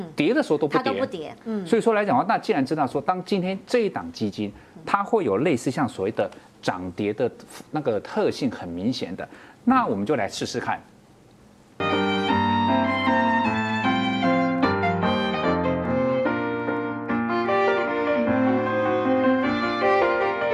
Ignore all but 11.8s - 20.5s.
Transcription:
Already playing: grand piano G2 D4 G4 A#4
11.81 cello D#3, violin D#5
11.90 cello G3, grand piano D4 G4 A#4, violin G5
12.28 grand piano G2, cello A#3, violin A#5
12.68 grand piano C4 E4 C5
12.86 cello C4, violin C6
13.06 cello A#3, grand piano C4 E4 C5, violin A#5
13.45 grand piano A2, cello A3, violin A5
13.83 cello G3, grand piano C4 F4 C5, violin G5
14.22 cello F3, grand piano C4 F4 C5, violin F5
14.62 grand piano G2 D4 G4 A#4, cello D3, violin D5
14.82 cello F3, violin F5
15.03 grand piano D#2 D#4 G4 C5, cello G3, violin G5
15.32 cello D#3, violin D#5
15.42 grand piano F2 D#4 F4 A4, cello D3, violin D5
15.63 cello C3, violin C5
15.84 grand piano A#2, cello C3, violin C5
16.25 cello A#2, grand piano D4 F4 A#4, violin A#4
16.67 grand piano D4 F4 A#4
17.09 grand piano A#2, cello D4
17.28 cello F4, grand piano F4
17.48 cello G4, grand piano D5, violin D5
17.68 grand piano A#4
17.77 cello F4
17.86 cello D4, grand piano F4, violin A#4
18.07 grand piano D5
18.17 cello A#3
18.27 grand piano A2, cello C4, violin C5
18.47 grand piano F#4
18.57 cello D4
18.66 cello D#4, grand piano C5
18.85 grand piano F#4
19.05 grand piano C4, violin C5
19.24 cello C4, grand piano C5
19.42 grand piano A#2, cello D4, violin D5
19.62 cello D4, grand piano F4
19.81 cello G4, violin C5, grand piano D5
20.01 cello F4, grand piano A#4
20.20 grand piano F4, cello G4, violin A#4
20.41 grand piano D5
20.50 cello A4

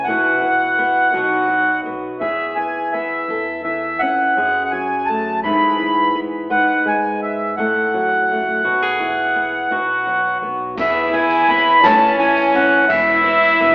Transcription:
0.04 upright bass B1, steel-string acoustic guitar B2, accordion F#5
0.08 steel-string acoustic guitar E3 B3 E4 F#4
0.42 steel-string acoustic guitar E3
0.79 steel-string acoustic guitar B3
1.14 upright bass B1, steel-string acoustic guitar B2 F#3 B3 D#4 F#4
1.49 steel-string acoustic guitar F#3
1.86 upright bass B1, steel-string acoustic guitar B3
2.20 steel-string acoustic guitar E2 G#4, upright bass E2, accordion E5
2.56 steel-string acoustic guitar E3, accordion G#5
2.92 steel-string acoustic guitar B3, accordion E5
3.29 upright bass E2, steel-string acoustic guitar A4
3.64 steel-string acoustic guitar E3, accordion E5
3.99 upright bass F2, steel-string acoustic guitar C#4, accordion F#5
4.37 upright bass F#2, steel-string acoustic guitar F#2 G#4
4.65 accordion F#5
4.71 steel-string acoustic guitar F#3, accordion G#5
5.06 steel-string acoustic guitar A3, accordion A5
5.44 upright bass G#2, steel-string acoustic guitar G#2 E3 B3 E4 G#4, accordion B5
5.80 steel-string acoustic guitar E3
6.15 upright bass G#2, steel-string acoustic guitar B3
6.50 steel-string acoustic guitar G#2 B4, upright bass G#2, accordion F#5
6.86 steel-string acoustic guitar G#3, accordion G#5
7.22 accordion E5
7.57 upright bass A2, steel-string acoustic guitar A2 A4, accordion F#5
7.94 steel-string acoustic guitar F#3
8.29 upright bass C#2, steel-string acoustic guitar A3
8.64 upright bass B1, steel-string acoustic guitar B2 F#4
8.82 steel-string acoustic guitar G#4
9.00 steel-string acoustic guitar E3
9.36 steel-string acoustic guitar B3
9.71 upright bass B1, steel-string acoustic guitar B2 F#4
10.07 steel-string acoustic guitar F#3
10.42 upright bass B1, steel-string acoustic guitar B3
10.77 upright bass E2, steel-string acoustic guitar E2 E3 B3 E4, french horn E4, accordion E5, kick, ride, tambourine
10.81 steel-string acoustic guitar G#4
10.96 tambourine
11.13 steel-string acoustic guitar E3, accordion G#5, ride
11.30 tambourine
11.48 upright bass E2, steel-string acoustic guitar B3, accordion B5, ride
11.82 upright bass A1, steel-string acoustic guitar A2, french horn C#4, accordion A5, snare, ride, tambourine
12.02 tambourine
12.19 steel-string acoustic guitar E3, accordion G#5, ride
12.37 tambourine
12.47 accordion G#5
12.55 upright bass A1, steel-string acoustic guitar C#4, accordion F#5, ride
12.89 upright bass E1, steel-string acoustic guitar E2, french horn E4, accordion E5, kick, ride, tambourine
13.08 tambourine
13.24 steel-string acoustic guitar E3, ride
13.43 tambourine
13.61 upright bass E1, steel-string acoustic guitar B3, ride

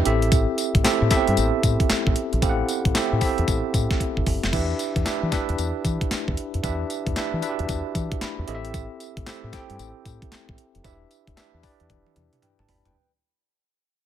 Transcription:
0.05 fingered electric bass A1, tine electric piano C4 E4 G4 A4 E5, closed hi-hat
0.22 closed hi-hat
0.32 kick, closed hi-hat, tambourine
0.58 closed hi-hat, tambourine
0.75 fingered electric bass A1, kick, closed hi-hat
0.84 tine electric piano C4 E4 G4 A4 E5, muted fingered electric bass stroke, snare, clap, closed hi-hat, tambourine
1.02 fingered electric bass A2
1.10 tine electric piano B3 E4 G4 A4 E5, kick, snare, closed hi-hat, tambourine
1.17 tine electric piano C4
1.27 fingered electric bass G2, closed hi-hat
1.37 fingered electric bass A1, closed hi-hat, tambourine
1.63 fingered electric bass A2, kick, closed hi-hat, tambourine
1.80 kick, closed hi-hat
1.90 muted fingered electric bass stroke, snare, clap, closed hi-hat, tambourine
2.07 fingered electric bass A1, kick
2.16 closed hi-hat
2.33 fingered electric bass A#1, closed hi-hat
2.42 fingered electric bass A1, tine electric piano C4 E4 G4 A4 F5, kick, closed hi-hat, tambourine
2.49 tine electric piano F#5
2.69 closed hi-hat, tambourine
2.85 fingered electric bass A1, kick, closed hi-hat
2.95 tine electric piano C4 E4 G4 A4 E5, snare, clap, closed hi-hat, tambourine
3.13 fingered electric bass A2
3.21 tine electric piano C4 E4 G4 A4 E5, kick, open hi-hat, tambourine
3.38 fingered electric bass E2, closed hi-hat
3.48 fingered electric bass A1, kick, closed hi-hat, tambourine
3.74 fingered electric bass A2, kick, closed hi-hat, tambourine
3.91 kick, snare, closed hi-hat
4.00 kick, closed hi-hat
4.17 fingered electric bass G1, kick
4.26 fingered electric bass F#1, kick, open hi-hat
4.43 fingered electric bass F1, snare, closed hi-hat
4.52 fingered electric bass E2, tine electric piano D4 E4 G4 B4 E5, kick, crash, tambourine
4.79 closed hi-hat, tambourine
4.96 fingered electric bass E2, kick, closed hi-hat
5.05 tine electric piano D4 E4 G4 B4 E5, snare, clap, closed hi-hat, tambourine
5.23 fingered electric bass E3
5.32 tine electric piano D4 E4 G4 B4 E5, kick, snare, closed hi-hat, tambourine
5.49 fingered electric bass E2, closed hi-hat
5.58 fingered electric bass E2, closed hi-hat, tambourine
5.85 fingered electric bass E3, kick, closed hi-hat, tambourine
6.01 kick, closed hi-hat
6.11 muted fingered electric bass stroke, snare, clap, closed hi-hat, tambourine
6.28 fingered electric bass E2, kick
6.37 closed hi-hat
6.54 fingered electric bass F2, closed hi-hat
6.63 fingered electric bass E2, tine electric piano D4 E4 G4 B4 E5, kick, closed hi-hat, tambourine
6.90 closed hi-hat, tambourine
7.07 fingered electric bass E2, kick, closed hi-hat
7.16 tine electric piano D4 E4 G4 B4 E5, muted fingered electric bass stroke, snare, clap, closed hi-hat, tambourine
7.33 fingered electric bass E3
7.42 tine electric piano D4 E4 F#4 B4 E5, closed hi-hat, tambourine
7.49 tine electric piano G4
7.59 fingered electric bass E2, closed hi-hat
7.69 fingered electric bass E2, kick, closed hi-hat, tambourine
7.95 fingered electric bass E3, kick, closed hi-hat, tambourine
8.12 kick, closed hi-hat
8.21 tine electric piano B5, muted fingered electric bass stroke, snare, clap, closed hi-hat, tambourine
8.39 fingered electric bass E2
8.47 fingered electric bass A1, tine electric piano C4 E4 G4 A4 D#5 E5, closed hi-hat
8.55 tine electric piano E5
8.65 closed hi-hat
8.74 kick, closed hi-hat, tambourine
9.00 closed hi-hat, tambourine
9.17 fingered electric bass A1, kick, closed hi-hat
9.26 tine electric piano C4 E4 G4 A4 E5, muted fingered electric bass stroke, snare, clap, closed hi-hat, tambourine
9.44 fingered electric bass A2
9.52 tine electric piano C4 E4 G4 A4 G5, kick, snare, closed hi-hat, tambourine
9.70 fingered electric bass G2, closed hi-hat
9.79 fingered electric bass A1, closed hi-hat, tambourine
10.05 fingered electric bass A2, kick, closed hi-hat, tambourine
10.22 kick, closed hi-hat
10.32 muted fingered electric bass stroke, snare, clap, closed hi-hat, tambourine
10.49 fingered electric bass A1, kick
10.58 closed hi-hat
10.75 fingered electric bass F1, closed hi-hat
10.84 fingered electric bass E1, tine electric piano D4 E4 G4 B4 E5, kick, closed hi-hat, tambourine
11.11 closed hi-hat, tambourine
11.27 fingered electric bass E1, kick, closed hi-hat
11.36 tine electric piano D4 E4 G4 B4 E5, muted fingered electric bass stroke, snare, clap, closed hi-hat, tambourine
11.54 fingered electric bass E2
11.63 tine electric piano D4 E4 G4 B4 D5, kick, open hi-hat, tambourine
11.80 fingered electric bass E2, closed hi-hat
11.90 fingered electric bass E1, kick, closed hi-hat, high tom
12.06 high tom
12.16 fingered electric bass E2, closed hi-hat, mid tom
12.33 closed hi-hat, mid tom
12.42 tine electric piano B4 G5, closed hi-hat, mid tom
12.59 fingered electric bass G1, tine electric piano A5, mid tom
12.69 tine electric piano D5 B5, floor tom, open hi-hat
12.85 fingered electric bass F1, tine electric piano B4 G5, closed hi-hat, floor tom

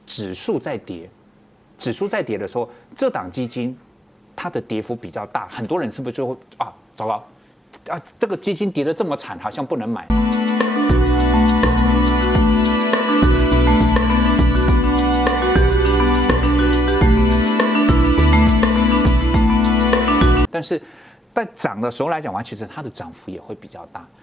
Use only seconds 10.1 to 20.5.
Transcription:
Already playing: string section A3 D4 F#4 B4
10.18 marimba B3
10.32 cabasa
10.48 cabasa
10.61 cross-stick, cabasa
10.76 marimba D4
10.89 fm bass B1, marimba F#4, kick, cabasa
11.05 marimba D4, cabasa
11.19 marimba B3, cabasa
11.34 marimba A3
11.48 cabasa
11.63 fm bass B1, kick, cross-stick, cabasa
11.77 marimba B3, cabasa
11.92 marimba D4
12.07 cabasa
12.21 marimba F#4, cabasa
12.35 marimba A3, string section E4, kick, cabasa
12.51 marimba B3
12.65 cabasa
12.80 cabasa
12.93 cross-stick, cabasa
13.09 marimba D4
13.22 fm bass B1, marimba F#4, kick, cabasa
13.38 marimba D4, cabasa
13.52 fm bass B1, marimba B3, cabasa
13.67 marimba A3
13.81 fm bass B1, kick, cabasa
13.96 cross-stick, cabasa
14.10 marimba B3, cabasa
14.26 marimba D4
14.39 fm bass B1, kick, cabasa
14.55 marimba F#4, cabasa
14.68 string section G3 B4 F#5, marimba B3, kick, cabasa
14.84 marimba D4
14.98 cabasa
15.14 cabasa
15.27 cross-stick, cabasa
15.42 marimba F#4
15.56 fm bass B1, marimba G4, kick, cabasa
15.71 marimba F#4, cabasa
15.85 marimba D4, cabasa
16.00 marimba B3
16.14 cabasa
16.29 fm bass B1, kick, cross-stick, cabasa
16.43 marimba D4, cabasa
16.59 marimba F#4
16.73 cabasa
16.88 marimba G4, cabasa
17.01 fm bass B1, marimba A3, string section A3 E4, kick, cabasa
17.17 marimba B3
17.31 cabasa
17.47 cabasa
17.60 cross-stick, cabasa
17.75 marimba D4
17.89 fm bass B1, marimba E4, kick, cabasa
18.04 marimba D4, cabasa
18.18 fm bass D2, marimba B3, cabasa
18.33 marimba A3
18.47 fm bass B1, kick, cabasa
18.63 cross-stick, cabasa
18.76 marimba B3, cabasa
18.92 marimba D4
19.05 fm bass B1, kick, cabasa
19.21 marimba E4, cabasa
19.34 marimba A3, string section D4 F#4, kick, cabasa
19.50 marimba B3
19.64 cabasa
19.80 cabasa
19.93 cross-stick, cabasa
20.08 marimba D4
20.21 fm bass B1, marimba F#4, kick, cabasa
20.37 marimba D4, cabasa

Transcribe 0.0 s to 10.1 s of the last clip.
指数在跌，指数在跌的时候，这档基金它的跌幅比较大，很多人是不是就会啊，糟糕啊，这个基金跌得这么惨，好像不能买。